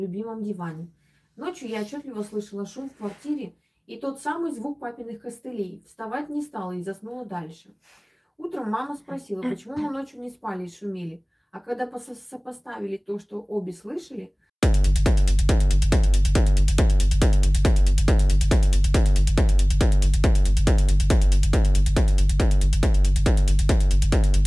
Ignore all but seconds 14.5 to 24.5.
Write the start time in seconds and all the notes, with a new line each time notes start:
14.63 kick, closed hi-hat
14.74 closed hi-hat
14.84 G1, closed hi-hat
14.96 G1, closed hi-hat
15.06 kick, closed hi-hat
15.17 closed hi-hat
15.27 G1, closed hi-hat
15.39 G1, closed hi-hat
15.49 kick, closed hi-hat
15.60 closed hi-hat
15.71 G1, closed hi-hat
15.82 G1, closed hi-hat
15.92 kick, closed hi-hat
16.03 G1, closed hi-hat
16.14 G1, closed hi-hat
16.25 G1, closed hi-hat
16.35 kick, closed hi-hat
16.47 closed hi-hat
16.57 G1, closed hi-hat
16.68 G1, closed hi-hat
16.78 kick, closed hi-hat
16.90 closed hi-hat
17.00 G1, closed hi-hat
17.11 G1, closed hi-hat
17.22 kick, closed hi-hat
17.33 closed hi-hat
17.43 G1, closed hi-hat
17.55 G1, closed hi-hat
17.65 kick, closed hi-hat
17.76 G1, closed hi-hat
17.86 G1, closed hi-hat
17.98 G1, closed hi-hat
18.08 kick, closed hi-hat
18.19 closed hi-hat
18.30 G1, closed hi-hat
18.41 G1, closed hi-hat
18.51 kick, closed hi-hat
18.63 closed hi-hat
18.73 G1, closed hi-hat
18.84 G1, closed hi-hat
18.94 kick, closed hi-hat
19.06 closed hi-hat
19.16 G1, closed hi-hat
19.27 G1, closed hi-hat
19.38 kick, closed hi-hat
19.49 G1, closed hi-hat
19.59 G1, closed hi-hat
19.70 G1, closed hi-hat
19.81 kick, closed hi-hat
19.92 closed hi-hat
20.02 G1, closed hi-hat
20.14 G1, closed hi-hat
20.24 kick, closed hi-hat
20.35 closed hi-hat
20.45 G1, closed hi-hat
20.57 G1, closed hi-hat
20.67 kick, closed hi-hat
20.78 closed hi-hat
20.89 G1, closed hi-hat
21.00 G1, closed hi-hat
21.10 kick, closed hi-hat
21.21 G1, closed hi-hat
21.32 G1, closed hi-hat
21.43 G1, closed hi-hat
21.53 kick, closed hi-hat
21.65 closed hi-hat
21.75 G1, closed hi-hat
21.86 G1, closed hi-hat
21.96 kick, closed hi-hat
22.08 closed hi-hat
22.18 G1, closed hi-hat
22.29 G1, closed hi-hat
22.40 kick, closed hi-hat
22.51 closed hi-hat
22.61 G1, closed hi-hat
22.72 G1, closed hi-hat
22.83 kick, closed hi-hat
22.94 G1, closed hi-hat
23.04 G1, closed hi-hat
23.16 G1, closed hi-hat
23.26 kick, closed hi-hat
23.37 closed hi-hat
23.48 G1, closed hi-hat
23.59 G1, closed hi-hat
23.69 kick, closed hi-hat
23.80 closed hi-hat
23.91 G1, closed hi-hat
24.02 G1, closed hi-hat
24.12 kick, closed hi-hat
24.24 closed hi-hat
24.34 G1, closed hi-hat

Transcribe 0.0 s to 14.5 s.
любимом диване. Ночью я отчетливо слышала шум в квартире и тот самый звук папиных костылей. Вставать не стала и заснула дальше. Утром мама спросила, почему мы ночью не спали и шумели. А когда сопоставили то, что обе слышали,